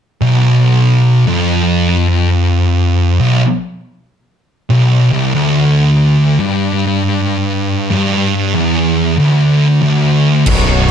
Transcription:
0, 0, Header, 1, 5, 480
1, 0, Start_track
1, 0, Tempo, 641711
1, 156, Time_signature, 4, 2, 24, 8
1, 8155, End_track
2, 0, Start_track
2, 0, Title_t, "Tonewheel organ"
2, 0, Program_c, 0, 16
2, 7834, Note_on_c, 0, 66, 62
2, 7834, Note_on_c, 0, 73, 79
2, 7838, Note_on_c, 0, 59, 70
2, 8155, Note_off_c, 0, 59, 0
2, 8155, Note_off_c, 0, 66, 0
2, 8155, Note_off_c, 0, 73, 0
2, 8155, End_track
3, 0, Start_track
3, 0, Title_t, "Distorted electric guitar"
3, 0, Program_c, 1, 30
3, 161, Note_on_c, 1, 35, 102
3, 942, Note_off_c, 1, 35, 0
3, 955, Note_on_c, 1, 41, 81
3, 2383, Note_off_c, 1, 41, 0
3, 2392, Note_on_c, 1, 35, 98
3, 2553, Note_off_c, 1, 35, 0
3, 3519, Note_on_c, 1, 35, 104
3, 3820, Note_off_c, 1, 35, 0
3, 3833, Note_on_c, 1, 36, 103
3, 3993, Note_off_c, 1, 36, 0
3, 4001, Note_on_c, 1, 38, 106
3, 4781, Note_off_c, 1, 38, 0
3, 4788, Note_on_c, 1, 43, 81
3, 5905, Note_off_c, 1, 43, 0
3, 5914, Note_on_c, 1, 43, 104
3, 6385, Note_off_c, 1, 43, 0
3, 6388, Note_on_c, 1, 40, 99
3, 6860, Note_off_c, 1, 40, 0
3, 6863, Note_on_c, 1, 38, 96
3, 7336, Note_off_c, 1, 38, 0
3, 7345, Note_on_c, 1, 38, 94
3, 7823, Note_off_c, 1, 38, 0
3, 7834, Note_on_c, 1, 35, 111
3, 8155, Note_off_c, 1, 35, 0
3, 8155, End_track
4, 0, Start_track
4, 0, Title_t, "Fingered electric bass"
4, 0, Program_c, 2, 33
4, 7829, Note_on_c, 2, 23, 93
4, 8155, Note_off_c, 2, 23, 0
4, 8155, End_track
5, 0, Start_track
5, 0, Title_t, "Drums"
5, 7824, Note_on_c, 9, 49, 127
5, 7831, Note_on_c, 9, 36, 106
5, 7899, Note_off_c, 9, 49, 0
5, 7906, Note_off_c, 9, 36, 0
5, 8155, End_track
0, 0, End_of_file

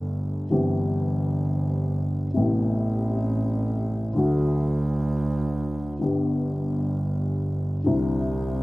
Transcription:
0, 0, Header, 1, 3, 480
1, 0, Start_track
1, 0, Key_signature, 1, "major"
1, 0, Tempo, 500000
1, 8278, End_track
2, 0, Start_track
2, 0, Title_t, "Upright piano"
2, 0, Program_c, 0, 0
2, 0, Note_on_c, 0, 31, 58
2, 0, Note_on_c, 0, 43, 60
2, 0, Note_on_c, 0, 55, 49
2, 0, Note_on_c, 0, 57, 47
2, 0, Note_on_c, 0, 62, 44
2, 0, Note_on_c, 0, 69, 51
2, 410, Note_off_c, 0, 55, 0
2, 412, Note_off_c, 0, 57, 0
2, 418, Note_off_c, 0, 31, 0
2, 418, Note_off_c, 0, 43, 0
2, 422, Note_off_c, 0, 62, 0
2, 428, Note_off_c, 0, 69, 0
2, 478, Note_on_c, 0, 52, 50
2, 487, Note_on_c, 0, 55, 48
2, 494, Note_on_c, 0, 43, 57
2, 499, Note_on_c, 0, 60, 48
2, 500, Note_on_c, 0, 31, 64
2, 508, Note_on_c, 0, 67, 58
2, 2163, Note_off_c, 0, 52, 0
2, 2167, Note_off_c, 0, 55, 0
2, 2170, Note_off_c, 0, 43, 0
2, 2173, Note_off_c, 0, 60, 0
2, 2174, Note_off_c, 0, 31, 0
2, 2178, Note_off_c, 0, 67, 0
2, 2245, Note_on_c, 0, 48, 54
2, 2263, Note_on_c, 0, 57, 46
2, 2268, Note_on_c, 0, 45, 61
2, 2274, Note_on_c, 0, 33, 60
2, 2279, Note_on_c, 0, 59, 48
2, 2294, Note_on_c, 0, 64, 58
2, 3911, Note_off_c, 0, 48, 0
2, 3920, Note_off_c, 0, 57, 0
2, 3922, Note_off_c, 0, 45, 0
2, 3926, Note_off_c, 0, 33, 0
2, 3928, Note_off_c, 0, 59, 0
2, 3936, Note_off_c, 0, 64, 0
2, 3981, Note_on_c, 0, 50, 50
2, 3996, Note_off_c, 0, 50, 0
2, 3996, Note_on_c, 0, 54, 47
2, 3997, Note_on_c, 0, 38, 63
2, 4004, Note_on_c, 0, 50, 59
2, 4008, Note_on_c, 0, 57, 49
2, 4014, Note_on_c, 0, 66, 58
2, 5686, Note_off_c, 0, 38, 0
2, 5686, Note_off_c, 0, 54, 0
2, 5690, Note_off_c, 0, 50, 0
2, 5692, Note_off_c, 0, 57, 0
2, 5695, Note_off_c, 0, 66, 0
2, 5752, Note_on_c, 0, 50, 52
2, 5769, Note_on_c, 0, 55, 46
2, 5777, Note_on_c, 0, 31, 63
2, 5778, Note_on_c, 0, 43, 57
2, 5789, Note_on_c, 0, 59, 47
2, 5796, Note_on_c, 0, 67, 55
2, 7454, Note_off_c, 0, 50, 0
2, 7463, Note_off_c, 0, 55, 0
2, 7467, Note_off_c, 0, 31, 0
2, 7467, Note_off_c, 0, 43, 0
2, 7473, Note_off_c, 0, 59, 0
2, 7477, Note_off_c, 0, 67, 0
2, 7526, Note_on_c, 0, 50, 56
2, 7545, Note_on_c, 0, 55, 47
2, 7549, Note_on_c, 0, 48, 61
2, 7550, Note_on_c, 0, 36, 62
2, 7553, Note_on_c, 0, 60, 48
2, 7567, Note_on_c, 0, 64, 56
2, 8278, Note_off_c, 0, 36, 0
2, 8278, Note_off_c, 0, 48, 0
2, 8278, Note_off_c, 0, 50, 0
2, 8278, Note_off_c, 0, 55, 0
2, 8278, Note_off_c, 0, 60, 0
2, 8278, Note_off_c, 0, 64, 0
2, 8278, End_track
3, 0, Start_track
3, 0, Title_t, "Double bass"
3, 0, Program_c, 1, 43
3, 0, Note_on_c, 1, 31, 70
3, 419, Note_off_c, 1, 31, 0
3, 513, Note_on_c, 1, 31, 75
3, 2180, Note_off_c, 1, 31, 0
3, 2259, Note_on_c, 1, 33, 77
3, 3918, Note_off_c, 1, 33, 0
3, 4004, Note_on_c, 1, 38, 77
3, 5690, Note_off_c, 1, 38, 0
3, 5786, Note_on_c, 1, 31, 72
3, 7471, Note_off_c, 1, 31, 0
3, 7558, Note_on_c, 1, 36, 78
3, 8278, Note_off_c, 1, 36, 0
3, 8278, End_track
0, 0, End_of_file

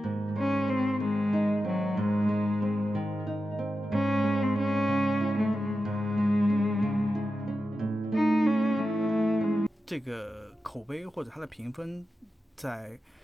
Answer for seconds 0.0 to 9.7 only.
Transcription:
0, 0, Header, 1, 3, 480
1, 0, Start_track
1, 0, Tempo, 647249
1, 24, Time_signature, 6, 3, 24, 8
1, 7169, End_track
2, 0, Start_track
2, 0, Title_t, "Cello"
2, 0, Program_c, 0, 42
2, 287, Note_on_c, 0, 61, 78
2, 516, Note_on_c, 0, 60, 78
2, 527, Note_off_c, 0, 61, 0
2, 748, Note_off_c, 0, 60, 0
2, 753, Note_on_c, 0, 56, 75
2, 1199, Note_off_c, 0, 56, 0
2, 1238, Note_on_c, 0, 54, 67
2, 1473, Note_on_c, 0, 56, 71
2, 1484, Note_off_c, 0, 54, 0
2, 2189, Note_off_c, 0, 56, 0
2, 2918, Note_on_c, 0, 61, 90
2, 3281, Note_on_c, 0, 60, 82
2, 3292, Note_off_c, 0, 61, 0
2, 3393, Note_off_c, 0, 60, 0
2, 3400, Note_on_c, 0, 61, 88
2, 3963, Note_off_c, 0, 61, 0
2, 3993, Note_on_c, 0, 57, 66
2, 4110, Note_on_c, 0, 56, 74
2, 4121, Note_off_c, 0, 57, 0
2, 4347, Note_off_c, 0, 56, 0
2, 4351, Note_on_c, 0, 56, 75
2, 5517, Note_off_c, 0, 56, 0
2, 6044, Note_on_c, 0, 63, 80
2, 6278, Note_on_c, 0, 61, 80
2, 6289, Note_off_c, 0, 63, 0
2, 6515, Note_on_c, 0, 57, 82
2, 6526, Note_off_c, 0, 61, 0
2, 6991, Note_on_c, 0, 56, 72
2, 7002, Note_off_c, 0, 57, 0
2, 7169, Note_off_c, 0, 56, 0
2, 7169, End_track
3, 0, Start_track
3, 0, Title_t, "Nylon-string guitar"
3, 0, Program_c, 1, 24
3, 0, Note_on_c, 1, 51, 56
3, 27, Note_on_c, 1, 44, 62
3, 264, Note_on_c, 1, 56, 48
3, 504, Note_on_c, 1, 60, 49
3, 740, Note_off_c, 1, 51, 0
3, 743, Note_on_c, 1, 51, 54
3, 987, Note_on_c, 1, 63, 54
3, 1211, Note_off_c, 1, 60, 0
3, 1220, Note_on_c, 1, 60, 46
3, 1454, Note_off_c, 1, 44, 0
3, 1463, Note_on_c, 1, 44, 67
3, 1693, Note_off_c, 1, 56, 0
3, 1696, Note_on_c, 1, 56, 48
3, 1934, Note_off_c, 1, 60, 0
3, 1943, Note_on_c, 1, 60, 50
3, 2177, Note_off_c, 1, 51, 0
3, 2186, Note_on_c, 1, 51, 60
3, 2415, Note_off_c, 1, 63, 0
3, 2423, Note_on_c, 1, 63, 57
3, 2651, Note_off_c, 1, 60, 0
3, 2660, Note_on_c, 1, 60, 49
3, 2897, Note_off_c, 1, 44, 0
3, 2906, Note_on_c, 1, 44, 65
3, 2951, Note_off_c, 1, 60, 0
3, 2952, Note_off_c, 1, 63, 0
3, 2954, Note_off_c, 1, 51, 0
3, 3139, Note_off_c, 1, 56, 0
3, 3142, Note_on_c, 1, 56, 51
3, 3379, Note_on_c, 1, 61, 51
3, 3617, Note_on_c, 1, 49, 56
3, 3860, Note_on_c, 1, 64, 56
3, 4097, Note_off_c, 1, 61, 0
3, 4100, Note_on_c, 1, 61, 49
3, 4330, Note_off_c, 1, 44, 0
3, 4339, Note_on_c, 1, 44, 70
3, 4572, Note_off_c, 1, 56, 0
3, 4580, Note_on_c, 1, 56, 50
3, 4816, Note_off_c, 1, 61, 0
3, 4819, Note_on_c, 1, 61, 50
3, 5052, Note_off_c, 1, 49, 0
3, 5061, Note_on_c, 1, 49, 54
3, 5299, Note_off_c, 1, 64, 0
3, 5302, Note_on_c, 1, 64, 53
3, 5541, Note_off_c, 1, 61, 0
3, 5544, Note_on_c, 1, 61, 46
3, 5776, Note_off_c, 1, 44, 0
3, 5779, Note_on_c, 1, 45, 66
3, 5829, Note_off_c, 1, 49, 0
3, 5829, Note_off_c, 1, 56, 0
3, 6022, Note_on_c, 1, 57, 53
3, 6261, Note_off_c, 1, 61, 0
3, 6264, Note_on_c, 1, 61, 49
3, 6500, Note_on_c, 1, 52, 56
3, 6737, Note_off_c, 1, 64, 0
3, 6740, Note_on_c, 1, 64, 56
3, 6969, Note_off_c, 1, 61, 0
3, 6978, Note_on_c, 1, 61, 50
3, 7169, Note_off_c, 1, 45, 0
3, 7169, Note_off_c, 1, 52, 0
3, 7169, Note_off_c, 1, 57, 0
3, 7169, Note_off_c, 1, 61, 0
3, 7169, Note_off_c, 1, 64, 0
3, 7169, End_track
0, 0, End_of_file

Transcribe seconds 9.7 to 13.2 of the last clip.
这个口碑或者它的评分在。